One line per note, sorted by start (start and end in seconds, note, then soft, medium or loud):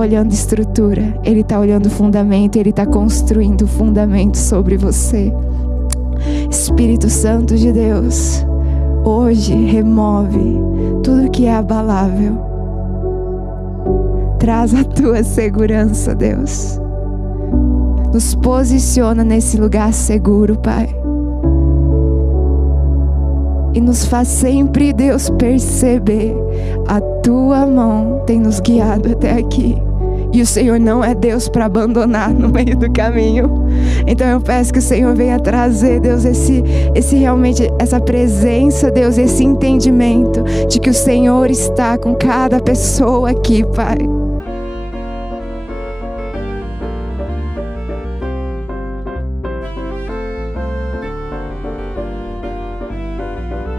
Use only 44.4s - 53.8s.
44.45 44.70 F1 loud
44.45 44.91 A#3 medium
44.45 44.81 A#3 medium
44.45 44.91 C#4 medium
44.45 44.81 C#4 medium
44.45 44.91 F4 medium
44.45 44.81 F4 medium
44.45 44.82 C#5 medium
44.75 44.90 G1 medium
44.92 45.33 F1 loud
44.92 45.39 A#3 medium
44.92 45.22 A#3 medium
44.92 45.39 C#4 medium
44.92 45.22 C#4 medium
44.92 45.36 F4 medium
44.92 45.22 F4 medium
44.92 45.22 C#5 medium
45.30 45.55 A#3 medium
45.30 45.55 C#4 medium
45.30 45.55 F4 medium
45.30 45.55 C#5 medium
45.39 45.64 E1 loud
45.39 46.30 A#3 medium
45.39 45.67 C#4 medium
45.39 45.68 E4 medium
45.67 45.84 F1 medium
45.67 45.87 A#3 medium
45.67 46.29 C#4 medium
45.67 45.87 C#4 medium
45.67 46.29 F4 medium
45.67 45.88 F4 medium
45.67 46.01 A4 medium
45.67 45.88 C#5 medium
45.87 46.11 F1 medium
46.01 46.25 A#3 medium
46.01 46.25 C#4 medium
46.01 46.25 F4 medium
46.01 46.25 C#5 medium
46.15 46.31 F#1 medium
46.15 46.32 A4 medium
46.33 46.58 G1 loud
46.33 47.05 G2 medium
46.33 46.69 A#3 medium
46.33 47.24 A#3 medium
46.33 46.69 D4 medium
46.33 47.24 D4 medium
46.33 46.62 G4 medium
46.33 46.69 G4 medium
46.33 46.70 D5 medium
46.62 46.78 A1 medium
46.62 46.80 F4 medium
46.80 47.11 A#1 loud
46.80 47.09 A#3 medium
46.80 47.10 D4 medium
46.80 47.07 F4 medium
46.80 47.10 G4 medium
46.80 47.10 A4 medium
47.09 47.25 C2 medium
47.09 47.28 E4 medium
47.18 47.42 A#3 medium
47.18 47.42 D4 medium
47.18 47.43 G4 medium
47.18 47.43 D5 medium
47.28 47.52 D2 loud
47.28 48.18 A#3 medium
47.28 48.18 D4 medium
47.28 47.56 F4 medium
47.55 47.72 A1 medium
47.55 47.75 A#3 medium
47.55 47.75 D4 medium
47.55 47.75 G4 medium
47.55 47.76 D5 medium
47.75 47.99 A#1 medium
47.75 48.03 A4 medium
47.88 48.12 A#3 medium
47.88 48.13 D4 medium
47.88 48.13 G4 medium
47.88 48.13 D5 medium
48.04 48.19 B1 medium
48.04 48.22 A#4 medium
48.21 48.51 C2 medium
48.21 48.93 C3 medium
48.21 48.56 G3 medium
48.21 48.57 C4 medium
48.21 49.11 C4 medium
48.21 48.57 F4 medium
48.21 48.65 G4 medium
48.21 48.57 C5 medium
48.50 48.66 A1 medium
48.68 49.08 G1 medium
48.68 48.97 G3 medium
48.68 48.98 C4 medium
48.68 48.98 F4 medium
48.68 48.98 C5 medium
49.05 49.15 G3 medium
49.05 49.15 C4 medium
49.05 49.15 F4 medium
49.05 49.16 C5 medium
49.15 49.40 C2 loud
49.15 49.87 C3 medium
49.43 49.59 A#1 medium
49.43 49.63 G3 medium
49.43 49.63 C4 medium
49.43 49.63 E4 medium
49.43 49.63 C5 medium
49.62 50.10 G1 medium
49.62 49.89 E4 medium
49.76 50.00 G3 medium
49.76 50.00 C4 medium
49.76 50.01 E4 medium
49.76 50.01 C5 medium
49.91 50.09 G4 medium
50.08 50.33 F1 loud
50.08 50.44 A3 medium
50.08 50.44 C4 medium
50.08 50.98 C4 medium
50.08 50.55 F4 medium
50.08 50.44 F4 medium
50.08 50.55 A4 loud
50.08 50.44 C5 medium
50.37 50.53 A1 medium
50.55 50.95 C2 medium
50.55 50.84 A3 medium
50.55 50.85 C4 medium
50.55 50.85 F4 medium
50.55 50.99 F4 medium
50.55 50.99 A4 medium
50.55 51.03 C5 loud
50.55 50.85 C5 medium
50.93 51.02 A3 medium
50.93 51.02 C4 medium
50.93 51.03 F4 medium
50.93 51.03 C5 medium
51.03 51.27 D1 loud
51.03 51.74 D3 medium
51.03 51.93 C4 medium
51.03 51.93 F#4 medium
51.03 51.46 A4 medium
51.31 51.47 F#1 medium
51.31 51.50 A#3 medium
51.31 51.50 D4 medium
51.31 51.51 F#4 medium
51.31 51.51 C5 medium
51.49 51.74 F1 medium
51.49 51.76 G4 medium
51.63 51.87 A#3 medium
51.63 51.88 D4 medium
51.63 51.88 F#4 medium
51.63 51.88 A4 medium
51.78 51.93 F#1 medium
51.78 51.95 G4 medium
51.96 52.20 G1 loud
51.96 52.68 G2 medium
51.96 52.31 A#3 medium
51.96 52.42 A#3 medium
51.96 52.32 D4 medium
51.96 52.42 D4 medium
51.96 52.42 F4 medium
51.96 52.32 G4 medium
51.96 52.32 D5 medium
52.25 52.41 E1 medium
52.42 52.83 F1 medium
52.42 52.72 A#3 medium
52.42 52.87 A#3 medium
52.42 52.72 D4 medium
52.42 52.87 D4 medium
52.42 52.87 F4 medium
52.42 52.72 G4 medium
52.42 52.72 D5 medium
52.80 52.90 A#3 medium
52.80 52.90 D4 medium
52.80 52.90 G4 medium
52.80 52.90 D5 medium
52.90 53.20 G1 loud
52.90 53.61 G2 medium
52.90 53.78 B3 medium
52.90 53.18 E4 medium
53.18 53.34 F1 medium
53.18 53.37 G3 medium
53.18 53.38 D4 medium
53.18 53.35 F4 medium
53.18 53.38 F4 medium
53.18 53.38 B4 medium
53.37 53.61 A#1 medium
53.37 53.63 F4 medium
53.50 53.75 G3 medium
53.50 53.75 D4 medium
53.50 53.75 F4 medium
53.50 53.75 B4 medium
53.65 53.78 B1 medium
53.65 53.78 A4 medium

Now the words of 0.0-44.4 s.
olhando estrutura, ele está olhando fundamento, ele está construindo fundamento sobre você. Espírito Santo de Deus, hoje remove tudo que é abalável. Traz a tua segurança, Deus. Nos posiciona nesse lugar seguro, Pai e nos faz sempre, Deus, perceber a tua mão tem nos guiado até aqui. E o Senhor não é Deus para abandonar no meio do caminho. Então eu peço que o Senhor venha trazer, Deus, esse, esse realmente, essa presença, Deus, esse entendimento de que o Senhor está com cada pessoa aqui, Pai.